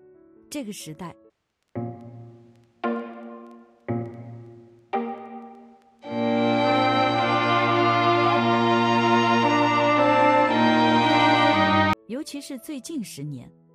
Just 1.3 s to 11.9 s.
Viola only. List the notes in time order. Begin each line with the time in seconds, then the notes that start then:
2.84 A#3
4.95 A#3
6.08 A#3
6.64 C4
7.18 D4
8.36 A#3
9.44 D4
9.98 C4
10.50 A#3
11.03 D4
11.54 D#4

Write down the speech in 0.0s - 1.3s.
这个时代，